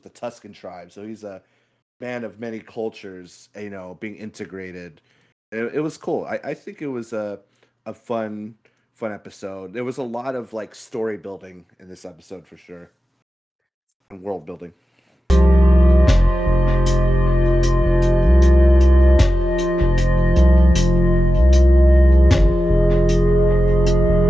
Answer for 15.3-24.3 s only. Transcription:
Already playing: C2 F3 F4 G4 D#5
15.30 closed hi-hat
16.07 F1, kick, snare, closed hi-hat
16.46 F1
16.86 closed hi-hat
17.63 closed hi-hat
17.85 F1
18.02 closed hi-hat
18.24 C2
18.42 closed hi-hat
18.81 closed hi-hat
19.19 kick, snare, closed hi-hat
19.58 closed hi-hat
19.81 F1
19.98 closed hi-hat
20.36 C2, closed hi-hat
20.75 F1, closed hi-hat
21.37 C2
21.53 closed hi-hat
21.67 G#4
22.31 G#1, kick, snare, closed hi-hat
22.69 F1
23.09 closed hi-hat
23.86 closed hi-hat
24.09 F1

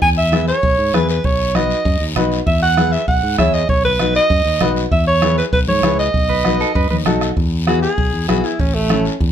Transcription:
0.02 E2 G#5, bombo low, long guiro
0.17 E5
0.32 E4 G#4 B4, bombo rim, high conga, short guiro
0.48 C#5, short guiro
0.63 B1, bombo low, long guiro
0.78 G#2
0.93 E2 E4 G#4 B4, bombo rim, high conga, short guiro
1.09 B4, short guiro
1.24 B1 C#5, bombo low, long guiro
1.55 D#4 F#4 B4 D#5, bombo rim, high conga, short guiro
1.71 short guiro
1.85 F#2, bombo low, long guiro
2.01 D#2
2.16 B1 D#4 F#4 B4, bombo rim, high conga, low conga, short guiro
2.32 short guiro
2.47 E2 E5, bombo low, long guiro
2.62 F#5
2.77 E4 G#4 B4, bombo rim, high conga, short guiro
2.92 E5, short guiro
3.08 B1 F#5, bombo low, long guiro
3.23 G#2
3.38 E2 E4 G#4 C#5 E5, bombo low, bombo rim, high conga, short guiro
3.54 D#5, short guiro
3.69 B1 C#5, bombo low, long guiro
3.84 B4, low conga
3.99 D#4 F#4 B4, bombo rim, high conga, short guiro
4.15 D#5, short guiro
4.30 F#2, bombo low, long guiro
4.45 D#2
4.61 B1 D#4 F#4 B4, bombo rim, high conga, low conga, short guiro
4.76 short guiro
4.91 E2 E5, bombo low, long guiro
5.07 C#5
5.22 E4 G#4 B4, bombo rim, high conga, short guiro
5.38 B4, short guiro
5.53 B1 B4, bombo low, long guiro
5.68 G#2 C#5, high conga
5.83 C#2 E4 G#4 B4, bombo rim, high conga, short guiro
5.99 D#5, short guiro
6.14 B1, bombo low, long guiro
6.29 B4, low conga
6.44 D#4 F#4 B4, bombo rim, high conga, short guiro
6.60 A4, short guiro
6.75 F#2 B4, bombo low, long guiro
6.91 D#2 B4, high conga
7.06 B1 D#4 F#4 A4, bombo rim, high conga, low conga, short guiro
7.21 bombo rim, short guiro
7.37 E2, bombo low, long guiro
7.67 B3 E4 F#4 G#4, bombo rim, high conga, short guiro
7.82 G#4, short guiro
7.98 B1, bombo low, long guiro
8.13 E2
8.28 B1 B3 E4 F#4 G#4, bombo rim, high conga, short guiro
8.44 E4, short guiro
8.59 A1 C#4, bombo low, long guiro
8.74 A3
8.90 C#4 E4 A4, bombo rim, high conga, short guiro
9.05 short guiro
9.20 E2, bombo low, long guiro

